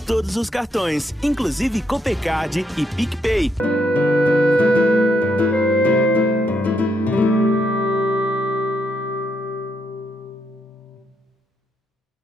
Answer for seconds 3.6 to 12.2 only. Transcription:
Already playing: nylon-string guitar G2, clarinet B4
3.63 nylon-string guitar F3 B3 D4
3.96 nylon-string guitar D3
4.26 nylon-string guitar F3 B3 D4
4.59 nylon-string guitar C3 G3 A3 E4
4.75 nylon-string guitar G3 A3 E4
5.22 nylon-string guitar G2
5.38 nylon-string guitar G3 A3 E4
5.52 clarinet C5
5.85 nylon-string guitar C3 G3 A3 E4
6.15 nylon-string guitar G3 A3 E4
6.48 nylon-string guitar G2
6.64 nylon-string guitar G3 A3 E4
6.78 nylon-string guitar G3 A3 E4
7.07 nylon-string guitar C3
7.11 nylon-string guitar G3, clarinet G4
7.17 nylon-string guitar A3
7.22 nylon-string guitar E4

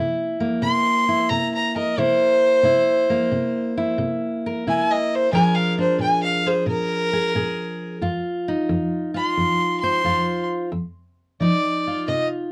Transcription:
Already playing: steel-string acoustic guitar C3 A#3 E4
0.40 steel-string acoustic guitar A#3
0.62 steel-string acoustic guitar C3, fiddle C6
1.09 steel-string acoustic guitar E4
1.30 steel-string acoustic guitar C3, fiddle A#5
1.55 fiddle A#5
1.76 steel-string acoustic guitar A#4, fiddle D#5
1.98 steel-string acoustic guitar C3 E4, fiddle C5
2.63 steel-string acoustic guitar C3 E4
3.10 steel-string acoustic guitar A#3
3.32 steel-string acoustic guitar C3
3.78 steel-string acoustic guitar E4
3.98 steel-string acoustic guitar C3
4.46 steel-string acoustic guitar A#4
4.67 steel-string acoustic guitar C3 E4, fiddle G#5
4.91 fiddle D#5
5.15 fiddle C5
5.32 steel-string acoustic guitar A#2 F3 D4 G#4 A#4, fiddle G#5
5.55 fiddle F5
5.79 steel-string acoustic guitar D4, fiddle C5
5.98 steel-string acoustic guitar A#2, fiddle G#5
6.23 fiddle F5
6.46 steel-string acoustic guitar G#4, fiddle C5
6.66 steel-string acoustic guitar A#2, fiddle A#4
7.13 steel-string acoustic guitar G#4
7.35 steel-string acoustic guitar A#2 G#4
8.02 steel-string acoustic guitar F2 F4
8.48 steel-string acoustic guitar D#4
8.69 steel-string acoustic guitar F2
9.14 steel-string acoustic guitar F4, fiddle C6
9.37 steel-string acoustic guitar F2
9.80 steel-string acoustic guitar C5, fiddle C6
10.04 steel-string acoustic guitar F2 F4
10.72 steel-string acoustic guitar F2
11.40 steel-string acoustic guitar F3 D#4, fiddle D5
11.87 steel-string acoustic guitar F4
12.08 steel-string acoustic guitar C3, fiddle D#5

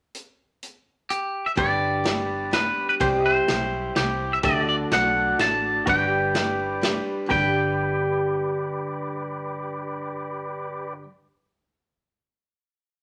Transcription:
0.14 closed hi-hat
0.63 closed hi-hat
1.10 clean electric guitar G4, closed hi-hat
1.46 clean electric guitar E5
1.55 fingered electric bass G1, steel-string acoustic guitar G2 D3 G3 B3 D4 G4, pedal steel guitar G4 B4, clean electric guitar D5, kick, ride
1.60 pedal steel guitar D5
2.04 steel-string acoustic guitar G3 B3 D4 G4, snare, ride
2.51 steel-string acoustic guitar G3 B3 D4 G4, clean electric guitar B4, snare, ride
2.89 clean electric guitar B4
3.00 fingered electric bass C2, steel-string acoustic guitar C3 G3 C4 E4 G4, pedal steel guitar G4 C5 D5, clean electric guitar C5, kick, ride
3.26 clean electric guitar C5, pedal steel guitar E5
3.48 fingered electric bass B1, steel-string acoustic guitar G3 C4 E4 G4, snare, ride
3.96 fingered electric bass C2, steel-string acoustic guitar G3 C4 E4 G4, clean electric guitar G4, snare, ride
4.33 clean electric guitar E5
4.43 fingered electric bass D2, steel-string acoustic guitar D3 A3 D4 F#4 A4, tonewheel organ F#4 A4 D5, pedal steel guitar G4 A4 E5, clean electric guitar D5, kick, ride
4.63 pedal steel guitar F#4
4.69 clean electric guitar D5, pedal steel guitar D5
4.91 fingered electric bass B1, steel-string acoustic guitar A3 D4 F#4 A4, clean electric guitar F#5, snare, ride
5.39 fingered electric bass A1, steel-string acoustic guitar A3 D4 F#4 A4, clean electric guitar A5, snare, ride
5.86 fingered electric bass G1, steel-string acoustic guitar G2 D3 G3 D4 G4 B4, pedal steel guitar F#4 B4 D5, tonewheel organ G4 B4 D5, clean electric guitar G5, kick, ride
6.06 pedal steel guitar G4
6.34 steel-string acoustic guitar G3 D4 G4 B4, snare, ride
6.81 steel-string acoustic guitar G3 D4 G4 B4, snare, ride
7.26 steel-string acoustic guitar G2 D3, pedal steel guitar G4 B4
7.31 fingered electric bass G1, steel-string acoustic guitar G3 D4, tonewheel organ G4 B4 D5, pedal steel guitar D5, clean electric guitar G5, kick
7.36 steel-string acoustic guitar G4 B4

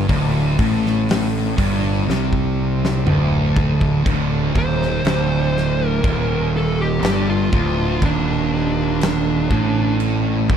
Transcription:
0.08 fingered electric bass D1, distorted electric guitar D2, kick, open hi-hat
0.58 fingered electric bass A1, distorted electric guitar A2, kick, open hi-hat
0.86 snare
1.09 snare, open hi-hat
1.58 fingered electric bass G1, distorted electric guitar G2, kick, open hi-hat
2.08 fingered electric bass C2, distorted electric guitar C3, snare
2.33 kick
2.85 snare
3.07 fingered electric bass D1, distorted electric guitar D2, mid tom
3.56 kick
3.81 kick
4.06 fingered electric bass D1, distorted electric guitar D2, kick, crash
4.55 fingered electric bass D#1, distorted electric guitar D#2, lead electric guitar C5, kick
4.82 snare
5.05 fingered electric bass D1, distorted electric guitar D2, snare, crash
5.57 snare
5.86 lead electric guitar A#4
6.04 fingered electric bass D#1, distorted electric guitar D#2, kick, crash
6.57 lead electric guitar A4
6.81 lead electric guitar G4
7.02 fingered electric bass G1, distorted electric guitar G2, snare, crash
7.30 lead electric guitar F4
7.52 fingered electric bass D1, distorted electric guitar D2, kick
8.02 fingered electric bass D#1, distorted electric guitar D#2, lead electric guitar D4, kick, crash
9.01 snare, crash
9.50 fingered electric bass A1, distorted electric guitar A2, kick
10.00 crash
10.50 fingered electric bass D1, distorted electric guitar D2, kick

